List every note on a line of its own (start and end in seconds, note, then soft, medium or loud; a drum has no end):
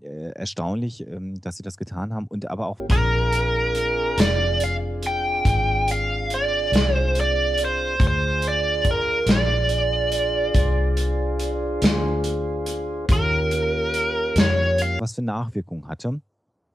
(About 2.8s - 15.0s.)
2.89 4.13 A#1 medium
2.89 7.96 C4 medium
2.89 7.96 D4 medium
2.89 7.96 F4 medium
2.89 7.96 G#4 medium
2.89 4.20 A#4 medium
2.89 kick loud
2.89 closed hi-hat medium
3.33 closed hi-hat medium
3.75 closed hi-hat medium
4.18 5.41 F1 medium
4.18 4.63 D5 medium
4.18 snare loud
4.18 closed hi-hat medium
4.60 4.75 F5 medium
4.60 closed hi-hat medium
5.03 closed hi-hat medium
5.07 5.91 G5 medium
5.45 6.69 G#1 medium
5.45 kick medium
5.45 closed hi-hat medium
5.88 6.33 F5 medium
5.88 closed hi-hat medium
6.30 6.96 D5 medium
6.30 closed hi-hat medium
6.72 7.96 C2 medium
6.72 snare loud
6.72 closed hi-hat medium
6.96 7.19 C5 medium
7.15 closed hi-hat medium
7.21 7.61 D5 medium
7.58 closed hi-hat medium
7.65 8.05 C5 medium
8.00 9.24 D2 medium
8.00 13.06 D4 medium
8.00 13.06 F4 medium
8.00 13.06 G#4 medium
8.00 13.06 C5 medium
8.00 kick loud
8.00 closed hi-hat medium
8.07 8.47 C5 medium
8.42 closed hi-hat medium
8.48 8.89 D5 medium
8.85 kick medium
8.85 closed hi-hat medium
8.91 9.31 A#4 medium
9.26 10.50 A#1 medium
9.26 snare loud
9.26 closed hi-hat medium
9.31 11.80 D5 medium
9.69 closed hi-hat medium
10.12 closed hi-hat medium
10.54 11.78 C2 medium
10.54 kick medium
10.54 closed hi-hat medium
10.97 closed hi-hat medium
11.39 closed hi-hat medium
11.82 13.05 D2 medium
11.82 snare loud
11.82 closed hi-hat medium
12.24 closed hi-hat medium
12.66 closed hi-hat medium
13.09 14.32 D#2 medium
13.09 14.99 A#3 medium
13.09 14.99 C#4 medium
13.09 14.99 F4 medium
13.09 14.99 G4 medium
13.09 14.42 A#4 medium
13.09 kick loud
13.09 closed hi-hat medium
13.51 closed hi-hat medium
13.94 closed hi-hat soft
14.36 14.99 F2 medium
14.36 14.81 C#5 medium
14.36 snare loud
14.36 closed hi-hat medium
14.78 14.99 F5 medium
14.78 closed hi-hat medium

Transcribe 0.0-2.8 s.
äh, erstaunlich, ähm, dass sie das getan haben und aber auch